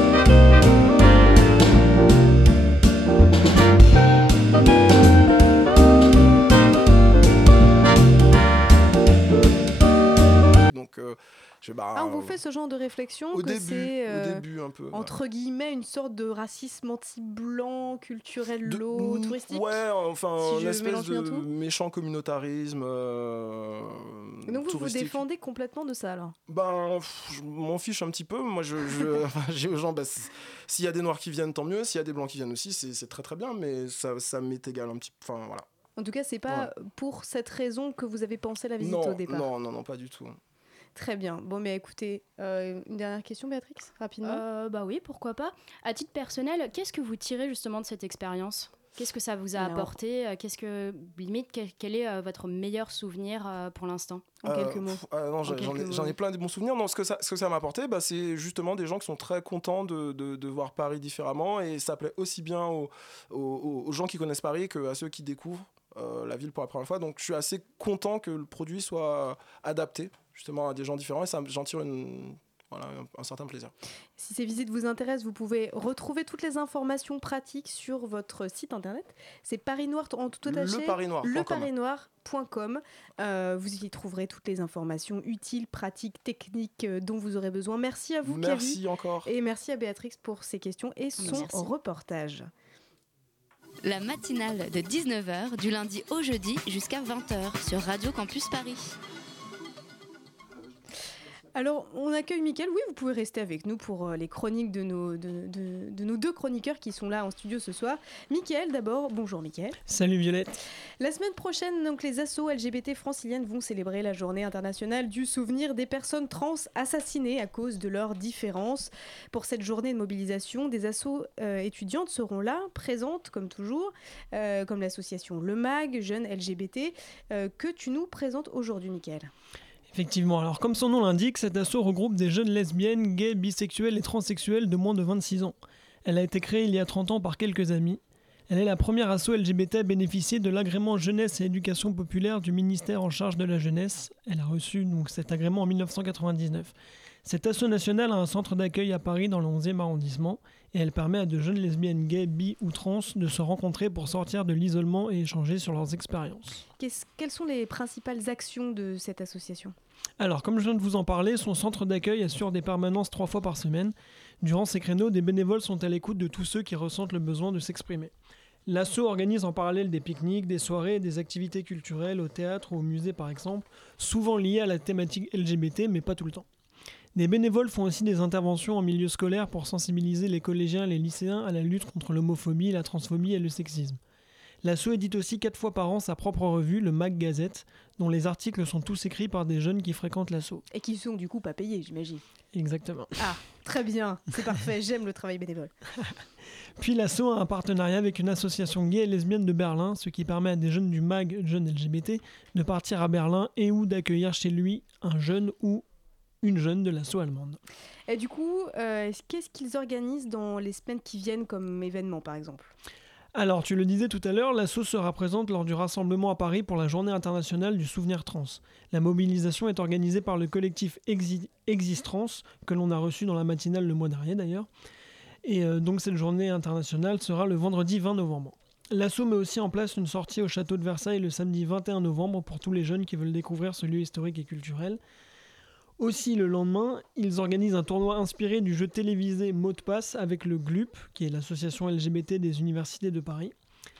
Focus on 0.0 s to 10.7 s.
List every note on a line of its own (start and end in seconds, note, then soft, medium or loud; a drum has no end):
0.00 0.25 D#2 medium
0.00 0.15 C3 medium
0.00 0.15 G3 medium
0.00 0.15 A#3 medium
0.00 0.25 C4 medium
0.00 0.16 D#4 medium
0.00 0.25 G4 medium
0.00 0.24 A#4 medium
0.00 0.24 D5 medium
0.12 0.22 G4 medium
0.12 0.22 A#4 medium
0.12 0.22 C5 medium
0.12 0.21 D#5 medium
0.25 0.62 C2 medium
0.25 0.51 C3 soft
0.25 0.51 G3 soft
0.25 0.52 A#3 medium
0.25 0.62 A#3 medium
0.25 0.52 D#4 soft
0.25 0.62 D#4 medium
0.25 0.62 G4 medium
0.25 0.62 C5 medium
0.25 kick soft
0.25 ride medium
0.49 0.59 G4 medium
0.49 0.58 A#4 medium
0.49 0.59 C5 medium
0.49 0.59 D#5 medium
0.61 0.84 A#1 medium
0.61 0.88 C3 medium
0.61 0.99 G3 soft
0.61 0.88 G3 medium
0.61 0.88 A#3 medium
0.61 0.99 C4 soft
0.61 1.00 D#4 soft
0.61 0.89 D#4 medium
0.61 1.00 A#4 soft
0.61 kick soft
0.61 hi-hat pedal soft
0.61 ride medium
0.65 0.88 G3 medium
0.65 0.88 C4 medium
0.65 0.88 D#4 medium
0.65 0.88 A#4 medium
0.86 1.01 A#3 medium
0.86 1.01 D#4 medium
0.86 1.01 G4 medium
0.86 1.01 D5 medium
0.86 muted upright bass stroke soft
0.99 1.35 G1 medium
0.99 1.24 G2 soft
0.99 1.25 F3 soft
0.99 1.25 A#3 soft
0.99 1.26 D4 soft
0.99 1.55 F4 medium
0.99 1.55 G4 medium
0.99 1.55 A#4 medium
0.99 1.55 D5 medium
0.99 kick soft
0.99 ride soft
1.04 1.25 A3 medium
1.04 1.25 D4 medium
1.04 1.25 F4 medium
1.04 1.25 C5 medium
1.26 1.37 G3 medium
1.26 1.37 D4 medium
1.26 1.37 F4 medium
1.26 1.37 A#4 medium
1.36 1.72 A1 medium
1.36 1.61 G2 medium
1.36 1.61 F3 medium
1.36 1.62 F3 medium
1.36 1.62 A#3 medium
1.36 1.61 A#3 medium
1.36 1.62 D4 medium
1.36 1.62 A4 medium
1.36 kick soft
1.36 hi-hat pedal medium
1.36 ride medium
1.60 2.35 G3 medium
1.60 2.35 F4 medium
1.60 2.35 A#4 medium
1.60 snare medium
1.60 ride medium
1.64 2.35 D4 medium
1.72 2.08 A#1 medium
1.72 1.97 G2 soft
1.72 1.98 F3 medium
1.72 1.98 A#3 soft
1.72 1.99 D4 medium
1.96 2.43 F3 medium
1.96 2.44 A#3 soft
1.96 2.44 D4 soft
1.96 2.44 G4 medium
2.08 2.45 C2 medium
2.08 2.34 G2 medium
2.08 2.34 F3 medium
2.08 2.35 A#3 medium
2.08 2.35 D4 medium
2.08 kick soft
2.08 hi-hat pedal soft
2.08 ride medium
2.46 2.82 D2 medium
2.46 2.71 G2 medium
2.46 2.72 F3 medium
2.46 2.72 A#3 soft
2.46 2.72 D4 medium
2.46 kick soft
2.46 ride soft
2.83 3.18 D#2 medium
2.83 3.08 G2 medium
2.83 3.09 F3 medium
2.83 3.09 A#3 medium
2.83 3.09 D4 medium
2.83 kick soft
2.83 hi-hat pedal medium
2.83 ride medium
3.06 3.18 F3 medium
3.06 3.19 A#3 soft
3.06 3.19 D4 medium
3.06 3.19 G4 medium
3.19 3.55 F2 medium
3.19 3.45 G2 soft
3.19 3.45 F3 medium
3.19 3.46 A#3 medium
3.19 3.46 D4 medium
3.32 snare soft
3.44 snare medium
3.56 3.81 G2 medium
3.56 3.92 G2 medium
3.56 3.81 F3 medium
3.56 3.78 F3 soft
3.56 3.81 A#3 medium
3.56 3.78 A#3 soft
3.56 3.82 D4 medium
3.56 3.78 D4 soft
3.56 3.72 F4 medium
3.56 3.79 F4 soft
3.56 3.72 G4 medium
3.56 3.72 A#4 medium
3.56 3.72 D5 medium
3.56 snare medium
3.56 hi-hat pedal medium
3.80 kick medium
3.80 crash medium
3.92 4.18 C3 soft
3.92 4.28 C3 medium
3.92 4.18 G3 soft
3.92 4.19 A#3 soft
3.92 4.28 D#4 medium
3.92 4.19 D#4 soft
3.92 4.28 A#4 medium
3.92 4.28 C5 medium
3.92 4.28 G5 medium
3.92 kick soft
4.29 4.65 A2 medium
4.29 4.55 C3 medium
4.29 4.55 G3 medium
4.29 4.55 A#3 medium
4.29 4.55 D#4 medium
4.29 kick soft
4.29 hi-hat pedal medium
4.29 ride medium
4.53 4.65 D#3 medium
4.53 4.65 A#3 medium
4.53 4.60 C4 medium
4.53 4.66 C4 medium
4.53 4.59 G4 medium
4.53 4.66 G4 medium
4.53 4.60 A#4 medium
4.53 4.60 D#5 medium
4.66 5.02 G2 medium
4.66 4.91 C3 soft
4.66 4.92 G3 soft
4.66 4.92 A#3 medium
4.66 4.92 D#4 soft
4.66 4.89 F4 medium
4.66 4.89 B4 medium
4.66 4.89 D5 medium
4.66 4.89 G#5 loud
4.66 kick soft
4.66 ride medium
4.89 5.02 D#3 medium
4.89 5.02 A#3 medium
4.89 5.03 C4 medium
4.89 5.27 D#4 medium
4.89 5.03 G4 medium
4.89 5.27 A#4 medium
4.89 5.27 C5 medium
4.89 5.27 G5 loud
4.89 snare medium
4.89 ride medium
5.03 5.25 F2 medium
5.03 5.28 C3 medium
5.03 5.29 G3 medium
5.03 5.29 A#3 medium
5.03 5.29 D#4 medium
5.03 hi-hat pedal medium
5.27 5.62 D#4 medium
5.27 5.62 A#4 medium
5.27 5.62 C5 medium
5.27 5.62 F5 loud
5.27 muted upright bass stroke soft
5.39 5.76 D#2 medium
5.39 5.65 C3 soft
5.39 5.65 G3 soft
5.39 5.66 A#3 soft
5.39 5.66 D#4 soft
5.39 kick soft
5.39 ride medium
5.65 6.11 C4 medium
5.65 6.11 G4 medium
5.65 6.11 A#4 medium
5.65 6.11 D#5 loud
5.76 6.12 D2 medium
5.76 6.01 C3 medium
5.76 6.02 G3 medium
5.76 6.33 A#3 medium
5.76 6.02 A#3 medium
5.76 6.33 C4 medium
5.76 6.32 D#4 medium
5.76 6.02 D#4 medium
5.76 6.33 G4 medium
5.76 kick soft
5.76 hi-hat pedal medium
5.76 ride medium
6.00 snare soft
6.13 6.35 C2 medium
6.13 6.39 C3 soft
6.13 6.39 G3 medium
6.13 6.39 A#3 soft
6.13 6.52 C4 medium
6.13 6.40 D#4 medium
6.13 6.49 G4 medium
6.13 6.52 A#4 medium
6.13 6.52 D5 medium
6.13 kick soft
6.13 ride medium
6.37 muted upright bass stroke soft
6.50 6.72 A#1 medium
6.50 6.75 C3 medium
6.50 6.76 G3 medium
6.50 6.73 A#3 medium
6.50 6.76 A#3 medium
6.50 6.66 D#4 medium
6.50 6.73 D#4 medium
6.50 6.76 D#4 medium
6.50 6.66 G4 medium
6.50 6.72 G4 medium
6.50 6.66 A#4 medium
6.50 6.66 C5 medium
6.50 6.72 C5 medium
6.50 kick soft
6.50 hi-hat pedal medium
6.50 ride medium
6.73 6.87 C4 medium
6.73 6.86 G4 medium
6.73 6.87 A#4 medium
6.73 6.86 D#5 medium
6.73 muted upright bass stroke soft
6.73 ride soft
6.86 7.22 G1 medium
6.86 7.12 G2 soft
6.86 7.12 F3 soft
6.86 7.11 A#3 medium
6.86 7.12 A#3 soft
6.86 7.13 D4 soft
6.86 7.11 F4 medium
6.86 7.11 G4 medium
6.86 7.11 D5 medium
6.86 kick soft
6.86 ride medium
7.13 7.24 A3 medium
7.13 7.24 D4 medium
7.13 7.24 F4 medium
7.13 7.24 C5 medium
7.22 7.59 A1 medium
7.22 7.48 G2 medium
7.22 7.48 F3 medium
7.22 7.47 G3 medium
7.22 7.49 A#3 medium
7.22 7.49 D4 medium
7.22 7.47 D4 medium
7.22 7.47 F4 medium
7.22 7.47 A#4 medium
7.22 kick soft
7.22 hi-hat pedal medium
7.22 ride medium
7.46 8.18 A#3 medium
7.46 8.18 F4 medium
7.46 8.18 G4 medium
7.46 8.18 D5 medium
7.46 kick medium
7.46 ride medium
7.60 7.95 A#1 medium
7.60 7.85 G2 soft
7.60 7.86 F3 soft
7.60 7.86 A#3 soft
7.60 7.86 D4 soft
7.82 7.95 F3 medium
7.82 7.95 A#3 medium
7.82 7.96 D4 medium
7.82 7.92 F4 medium
7.82 7.92 G4 medium
7.82 7.96 G4 medium
7.82 7.92 A#4 medium
7.82 7.92 D5 medium
7.96 8.32 C2 medium
7.96 8.22 G2 medium
7.96 8.22 F3 medium
7.96 8.23 A#3 medium
7.96 8.23 D4 medium
7.96 kick soft
7.96 hi-hat pedal medium
7.96 ride medium
8.19 8.32 F3 medium
8.19 8.32 A#3 soft
8.19 8.32 D4 medium
8.19 8.33 G4 medium
8.19 ride soft
8.32 8.69 D2 medium
8.32 8.59 G2 medium
8.32 8.59 F3 soft
8.32 8.60 A#3 medium
8.32 8.89 F4 medium
8.32 8.89 G4 medium
8.32 8.89 A#4 medium
8.32 8.89 D5 medium
8.32 kick soft
8.32 ride medium
8.36 8.60 D4 medium
8.70 8.92 D#2 medium
8.70 8.96 G2 medium
8.70 8.96 F3 medium
8.70 8.96 A#3 medium
8.70 8.96 D4 medium
8.70 kick soft
8.70 hi-hat pedal medium
8.70 ride medium
8.93 9.06 F3 medium
8.93 9.06 A#3 medium
8.93 9.06 D4 medium
8.93 9.06 G4 medium
8.93 muted upright bass stroke soft
8.93 ride soft
9.07 9.43 F2 medium
9.07 9.32 G2 soft
9.07 9.33 F3 soft
9.07 9.33 A#3 medium
9.07 9.33 D4 medium
9.07 kick soft
9.07 ride medium
9.30 9.42 F3 medium
9.30 9.43 A#3 soft
9.30 9.43 D4 medium
9.30 9.43 A4 medium
9.43 9.80 D2 medium
9.43 9.69 G2 medium
9.43 9.69 F3 medium
9.43 9.69 A#3 medium
9.43 9.70 D4 medium
9.43 kick soft
9.43 hi-hat pedal soft
9.43 ride medium
9.67 ride soft
9.80 10.16 D#2 medium
9.80 10.06 D#3 soft
9.80 10.07 G3 soft
9.80 10.38 A#3 medium
9.80 10.07 A#3 soft
9.80 10.07 D4 soft
9.80 10.37 G4 medium
9.80 10.38 D5 medium
9.80 10.38 D#5 medium
9.80 kick soft
9.80 ride medium
10.17 10.53 F2 medium
10.17 10.43 D#3 medium
10.17 10.43 G3 medium
10.17 10.44 A#3 medium
10.17 10.44 D4 medium
10.17 kick soft
10.17 hi-hat pedal medium
10.17 ride medium
10.42 10.54 A#3 medium
10.42 10.54 D#4 medium
10.42 10.54 G4 medium
10.42 10.54 D5 medium
10.53 10.70 G2 medium
10.53 10.70 D#3 soft
10.53 10.70 G3 soft
10.53 10.70 A#3 soft
10.53 10.70 D4 soft
10.53 10.70 D#4 medium
10.53 10.70 A#4 medium
10.53 10.70 D5 medium
10.53 10.70 G5 loud
10.53 kick soft
10.53 ride medium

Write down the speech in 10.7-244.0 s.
Donc, je bah, Ah, on vous fait ce genre de réflexion au que début, c'est au début, un peu. entre guillemets une sorte de racisme anti-blanc, culturel, low, touristique Ouais, enfin, Si une espèce de méchant communitarisme. Et Donc vous vous défendez complètement de ça alors? Ben, je m'en fiche un petit peu. Moi, je, je- enfin, j'ai aux gens, bah, s'il y a des noirs qui viennent, tant mieux. S'il y a des blancs qui viennent aussi, c'est c'est très très bien. Mais ça, ça m'est égal un petit peu. Enfin, voilà. En tout cas, c'est pas pour cette raison que vous avez pensé la visite non, au départ. non, non, non, pas du tout. Très bien. Bon, mais écoutez, euh, une dernière question, Béatrix, rapidement. Euh, Bah oui, pourquoi pas. À titre personnel, qu'est-ce que vous tirez justement de cette expérience? Qu'est-ce que ça vous a Alors- apporté Euh, Qu'est-ce que limite quel, quel est euh, votre meilleur souvenir euh, pour l'instant? En quelques mots. euh, non, En j'en ai, plein de bons souvenirs. Non, ce que ça, ce que ça m'a apporté, bah, c'est justement des gens qui sont très contents de, de, de voir Paris différemment. Et ça plaît aussi bien aux, aux, aux gens qui connaissent Paris qu'à ceux qui découvrent la ville pour la première fois. Donc je suis assez content que le produit soit adapté justement à des gens différents et ça j'en tire une, voilà, un, un certain plaisir. Si ces visites vous intéressent, vous pouvez retrouver toutes les informations pratiques sur votre site internet. C'est Paris Noir en tout attaché. Leparisnoir.com. Leparisnoir.com. Euh, vous y trouverez toutes les informations utiles, pratiques, techniques euh, dont vous aurez besoin. Merci à vous, Merci encore. Et merci à Béatrix pour ses questions et son Merci. reportage. La matinale de 19h du lundi au jeudi jusqu'à 20h sur Radio Campus Paris. Alors, on accueille Mickaël. Oui, vous pouvez rester avec nous pour euh, les chroniques de nos, de, de- de nos deux chroniqueurs qui sont là en studio ce soir. Mickaël, d'abord. Bonjour, Mickaël. Salut Violette. La semaine prochaine, donc, les assos LGBT franciliennes vont célébrer la journée internationale du souvenir des personnes trans assassinées à cause de leurs différences. Pour cette journée de mobilisation, des assos euh, étudiantes seront là, présentes comme toujours, euh, comme l'association Le Mag, Jeunes LGBT, euh, que tu nous présentes aujourd'hui, Mickaël? Effectivement, alors comme son nom l'indique, cet asso regroupe des jeunes lesbiennes, gays, bisexuels et transsexuels de moins de 26 ans. Elle a été créée il y a 30 ans par quelques amis. Elle est la première asso LGBT à bénéficier de l'agrément jeunesse et éducation populaire du ministère en charge de la jeunesse. Elle a reçu donc cet agrément en 1999. Cette asso nationale a un centre d'accueil à Paris dans le 11e arrondissement et elle permet à de jeunes lesbiennes, gays, bi ou trans de se rencontrer pour sortir de l'isolement et échanger sur leurs expériences. Quelles sont les principales actions de cette association? Alors, comme je viens de vous en parler, son centre d'accueil assure des permanences trois fois par semaine. Durant ces créneaux, des bénévoles sont à l'écoute de tous ceux qui ressentent le besoin de s'exprimer. L'asso organise en parallèle des pique-niques, des soirées, des activités culturelles au théâtre ou au musée par exemple, souvent liées à la thématique LGBT, mais pas tout le temps. Des bénévoles font aussi des interventions en milieu scolaire pour sensibiliser les collégiens et les lycéens à la lutte contre l'homophobie, la transphobie et le sexisme. L'asso édite aussi quatre fois par an sa propre revue, le Mag Gazette, dont les articles sont tous écrits par des jeunes qui fréquentent l'asso. Et qui sont du coup pas payés, j'imagine. Exactement. Ah, très bien, c'est parfait, j'aime le travail bénévole. Puis l'asso a un partenariat avec une association gay et lesbienne de Berlin, ce qui permet à des jeunes du MAG, jeunes LGBT, de partir à Berlin et ou d'accueillir chez lui un jeune ou une jeune de l'asso allemande. Et du coup, euh, qu'est-ce qu'ils organisent dans les semaines qui viennent comme événement, par exemple? Alors, tu le disais tout à l'heure, l'asso sera présente lors du rassemblement à Paris pour la journée internationale du souvenir trans. La mobilisation est organisée par le collectif Exi- Existrans, que l'on a reçu dans la matinale le mois dernier d'ailleurs. Et euh, donc cette journée internationale sera le vendredi 20 novembre. L'asso met aussi en place une sortie au château de Versailles le samedi 21 novembre pour tous les jeunes qui veulent découvrir ce lieu historique et culturel. Aussi, le lendemain, ils organisent un tournoi inspiré du jeu télévisé Mot de passe avec le GLUP, qui est l'association LGBT des universités de Paris.